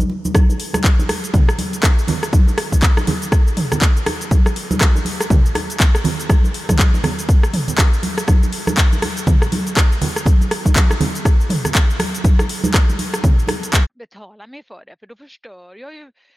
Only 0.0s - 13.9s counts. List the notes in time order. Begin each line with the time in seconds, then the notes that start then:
0.00 shaker
0.10 muted conga
0.25 high conga, shaker
0.35 kick, cross-stick, closed hi-hat, high conga, shaker
0.50 muted conga, shaker
0.60 open hi-hat
0.74 cross-stick, closed hi-hat, muted conga, high conga, shaker
0.84 kick, clap, closed hi-hat, shaker
0.99 muted conga, shaker
1.09 cross-stick, open hi-hat, high conga
1.24 closed hi-hat, shaker
1.34 kick, closed hi-hat, mid tom, muted conga, high conga, low conga, shaker
1.49 cross-stick, shaker
1.58 open hi-hat, muted conga, high conga
1.73 closed hi-hat, shaker
1.83 kick, cross-stick, clap, closed hi-hat, muted conga, shaker
1.99 shaker
2.08 open hi-hat, muted conga, low conga
2.23 cross-stick, closed hi-hat, shaker
2.33 kick, closed hi-hat, high conga, shaker
2.48 muted conga, shaker
2.58 cross-stick, open hi-hat
2.72 kick, closed hi-hat, muted conga, high conga, shaker
2.82 kick, clap, closed hi-hat, shaker
2.97 cross-stick, muted conga, shaker
3.07 open hi-hat, high conga, low conga
3.22 closed hi-hat, shaker
3.32 kick, cross-stick, closed hi-hat, muted conga, shaker
3.47 shaker
3.57 mid tom, open hi-hat, muted conga
3.72 cross-stick, closed hi-hat, low conga, shaker
3.81 kick, clap, closed hi-hat, muted conga, shaker
3.97 shaker
4.06 cross-stick, open hi-hat, muted conga, high conga
4.21 closed hi-hat, shaker
4.31 kick, closed hi-hat, high conga, shaker
4.46 cross-stick, muted conga, shaker
4.56 open hi-hat
4.71 closed hi-hat, muted conga, high conga, shaker
4.81 kick, cross-stick, clap, closed hi-hat, shaker
4.96 muted conga, shaker
5.05 open hi-hat, high conga
5.21 cross-stick, closed hi-hat, shaker
5.30 kick, closed hi-hat, mid tom, muted conga, high conga, low conga, shaker
5.46 shaker
5.55 cross-stick, open hi-hat, muted conga, high conga
5.70 closed hi-hat, shaker
5.80 kick, clap, closed hi-hat, muted conga, shaker
5.95 cross-stick, shaker
6.04 open hi-hat, muted conga, low conga
6.20 closed hi-hat, shaker
6.30 kick, cross-stick, closed hi-hat, high conga, shaker
6.44 muted conga, shaker
6.54 open hi-hat
6.69 kick, cross-stick, closed hi-hat, mid tom, muted conga, high conga, shaker
6.79 kick, clap, closed hi-hat, shaker
6.94 muted conga, shaker
7.04 cross-stick, open hi-hat, high conga, low conga
7.19 closed hi-hat, shaker
7.29 kick, closed hi-hat, muted conga, shaker
7.43 cross-stick, shaker
7.54 mid tom, open hi-hat, muted conga
7.68 closed hi-hat, low conga, shaker
7.78 kick, cross-stick, clap, closed hi-hat, shaker
7.93 shaker
8.03 open hi-hat, muted conga, high conga
8.18 cross-stick, closed hi-hat, shaker
8.28 kick, cross-stick, closed hi-hat, high conga, shaker
8.43 muted conga, shaker
8.53 open hi-hat
8.67 cross-stick, closed hi-hat, muted conga, high conga, shaker
8.77 kick, clap, closed hi-hat, shaker
8.93 muted conga, shaker
9.02 cross-stick, open hi-hat, high conga
9.17 closed hi-hat, shaker
9.27 kick, closed hi-hat, mid tom, muted conga, high conga, low conga, shaker
9.42 cross-stick, shaker
9.52 open hi-hat, muted conga, high conga
9.67 closed hi-hat, shaker
9.77 kick, cross-stick, clap, closed hi-hat, muted conga, shaker
9.92 shaker
10.02 open hi-hat, muted conga, low conga
10.16 cross-stick, closed hi-hat, shaker
10.26 kick, closed hi-hat, high conga, shaker
10.41 muted conga, shaker
10.51 cross-stick, open hi-hat
10.65 kick, closed hi-hat, muted conga, high conga, shaker
10.76 kick, clap, closed hi-hat, shaker
10.90 cross-stick, muted conga, shaker
11.01 open hi-hat, high conga, low conga
11.15 closed hi-hat, shaker
11.25 kick, cross-stick, closed hi-hat, muted conga, shaker
11.41 shaker
11.50 mid tom, open hi-hat, muted conga
11.65 cross-stick, closed hi-hat, low conga, shaker
11.75 kick, clap, closed hi-hat, muted conga, shaker
11.90 shaker
11.99 cross-stick, open hi-hat, muted conga, high conga
12.15 closed hi-hat, shaker
12.24 kick, closed hi-hat, high conga, shaker
12.39 cross-stick, muted conga, shaker
12.49 open hi-hat
12.64 closed hi-hat, muted conga, high conga, shaker
12.74 kick, cross-stick, clap, closed hi-hat, shaker
12.89 muted conga, shaker
12.99 open hi-hat, high conga
13.14 cross-stick, closed hi-hat, shaker
13.24 kick, closed hi-hat, mid tom, muted conga, high conga, low conga, shaker
13.39 shaker
13.48 cross-stick, open hi-hat, muted conga, high conga
13.63 closed hi-hat, shaker
13.73 kick, clap, closed hi-hat, muted conga, shaker